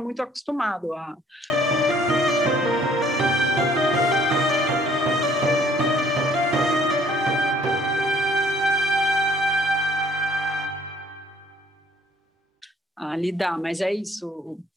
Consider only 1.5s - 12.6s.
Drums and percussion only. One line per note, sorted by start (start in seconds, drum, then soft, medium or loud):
1.71 frame drum medium
2.08 frame drum medium
2.46 frame drum medium
2.82 frame drum medium
3.01 frame drum soft
3.20 frame drum medium
3.38 frame drum soft
3.57 frame drum loud
3.94 frame drum medium
4.31 frame drum loud
4.51 frame drum soft
4.69 frame drum medium
5.06 frame drum medium
5.42 frame drum medium
5.62 frame drum soft
5.79 frame drum medium
6.16 frame drum medium
6.53 frame drum loud
6.72 frame drum soft
7.26 frame drum medium
7.63 frame drum medium